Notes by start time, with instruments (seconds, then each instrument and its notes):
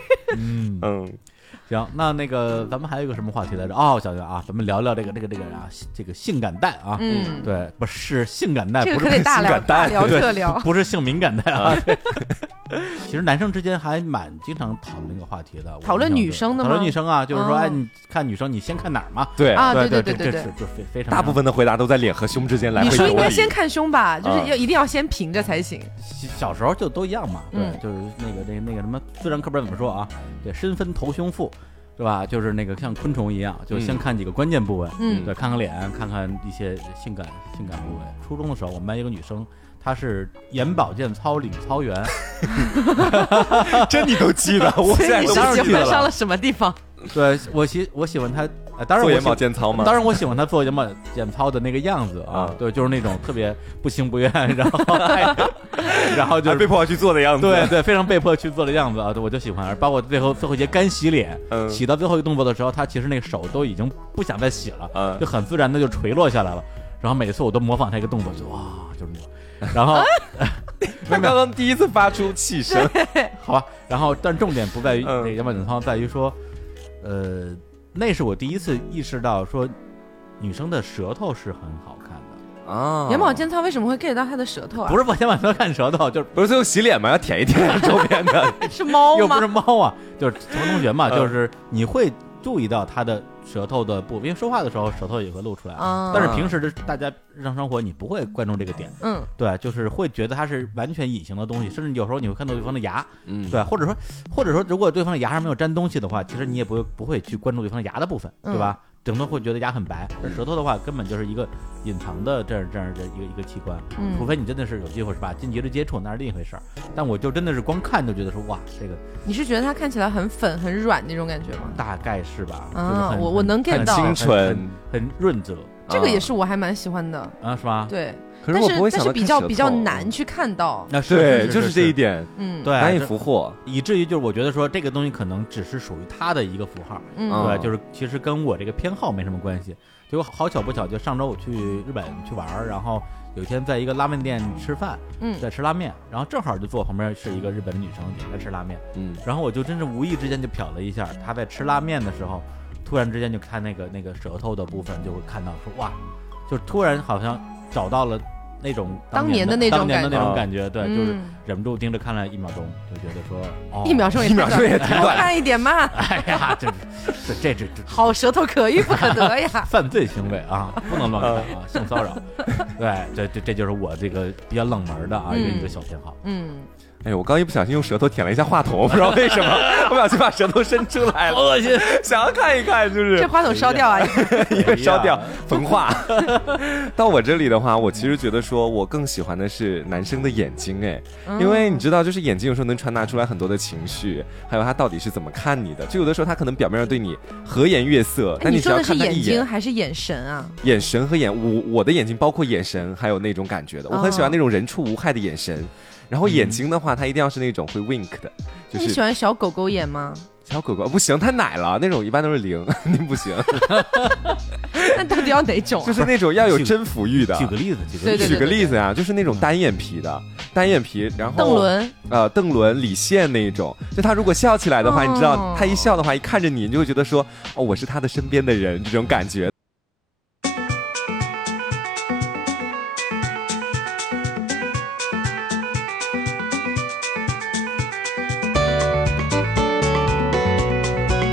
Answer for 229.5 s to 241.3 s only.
230.44 nylon-string guitar C#4, clean electric guitar F#4, shekere
230.57 nylon-string guitar B3, clean electric guitar A4
230.69 clean electric guitar D5, shekere
230.95 clean electric guitar B4, shekere
231.08 nylon-string guitar A3, clean electric guitar A4
231.20 clean electric guitar F#4, shekere
231.34 clean electric guitar A4
231.46 nylon-string guitar A3, shekere
231.59 clean electric guitar B4
231.71 clean electric guitar A4, shekere
231.85 clean electric guitar F#4, shekere
231.97 clean electric guitar A4, shekere
232.09 nylon-string guitar B3, clean electric guitar F#4
232.21 shekere
232.35 nylon-string guitar D4, clean electric guitar A4
232.47 nylon-string guitar C#4, clean electric guitar F#4, shekere
232.60 nylon-string guitar B3, clean electric guitar A4
232.73 clean electric guitar C#5
232.97 clean electric guitar B4, shekere
233.11 nylon-string guitar A3, clean electric guitar A4
233.23 clean electric guitar F#4, shekere
233.36 clean electric guitar A4
233.49 nylon-string guitar A3, shekere
233.62 clean electric guitar B4
233.74 clean electric guitar A4, shekere
233.86 clean electric guitar F#4, shekere
233.99 clean electric guitar A4, shekere
234.11 nylon-string guitar B3, clean electric guitar F#4
234.24 shekere
234.36 nylon-string guitar A3, muted clean electric guitar stroke
234.49 nylon-string guitar C#4, clean electric guitar G4, shekere
234.62 nylon-string guitar B3, clean electric guitar B4
234.74 clean electric guitar C#5, shekere
235.00 clean electric guitar B4, shekere
235.12 nylon-string guitar A3, clean electric guitar A4
235.25 clean electric guitar G4, shekere
235.37 clean electric guitar A4
235.50 nylon-string guitar A3, shekere
235.63 clean electric guitar B4
235.74 clean electric guitar A4, shekere
235.88 clean electric guitar G4, shekere
236.01 clean electric guitar B4, shekere
236.13 nylon-string guitar B3, clean electric guitar G4
236.26 shekere
236.39 nylon-string guitar A3, clean electric guitar B4
236.51 nylon-string guitar C#4, clean electric guitar G4, shekere
236.65 nylon-string guitar B3, clean electric guitar B4
236.76 clean electric guitar D5, shekere
236.89 shekere
237.03 clean electric guitar B4, shekere
237.16 nylon-string guitar A3, clean electric guitar A4
237.28 clean electric guitar G4, shekere
237.40 clean electric guitar A4, shekere
237.53 nylon-string guitar A3, shekere
237.67 clean electric guitar B4
237.79 clean electric guitar A4, shekere
237.92 clean electric guitar G4, shekere
238.05 clean electric guitar B4, shekere
238.17 nylon-string guitar B3, clean electric guitar G4
238.30 shekere
238.42 nylon-string guitar A3, clean electric guitar B4, shekere
238.55 fingered electric bass D2, alto saxophone A3, nylon-string guitar C#4, steel-string acoustic guitar F#4 D5, clean electric guitar D5, kick, crash, shekere
238.67 nylon-string guitar B3, clean electric guitar B4
238.80 cross-stick, closed hi-hat, shekere
238.94 fingered electric bass D2, clean electric guitar A4
239.06 clean electric guitar B4, kick, shekere
239.17 nylon-string guitar A3, clean electric guitar C#5, cross-stick
239.31 fingered electric bass A1, alto saxophone G3, steel-string acoustic guitar D4 B4, clean electric guitar B4, closed hi-hat, shekere
239.44 clean electric guitar A4
239.56 alto saxophone F#3, nylon-string guitar A3, steel-string acoustic guitar D4 A4, kick, cross-stick, shekere
239.69 clean electric guitar A4
239.82 fingered electric bass D2, alto saxophone F#3, steel-string acoustic guitar C#4 A4, clean electric guitar C#5, closed hi-hat, shekere
239.95 clean electric guitar D5, cross-stick
240.08 clean electric guitar B4, kick, shekere
240.20 nylon-string guitar B3
240.33 alto saxophone F#3, steel-string acoustic guitar F#4 B4, clean electric guitar A4, cross-stick, closed hi-hat
240.45 fingered electric bass F#2, nylon-string guitar A3, clean electric guitar A4
240.58 fingered electric bass B1, nylon-string guitar C#4, clean electric guitar C#5, kick, shekere
240.70 nylon-string guitar B3, clean electric guitar B4
240.84 cross-stick, closed hi-hat, shekere
240.97 fingered electric bass B1, clean electric guitar A4
241.09 alto saxophone F#3, steel-string acoustic guitar F#4 C#5, clean electric guitar B4, kick, shekere
241.22 nylon-string guitar A3, clean electric guitar C#5, cross-stick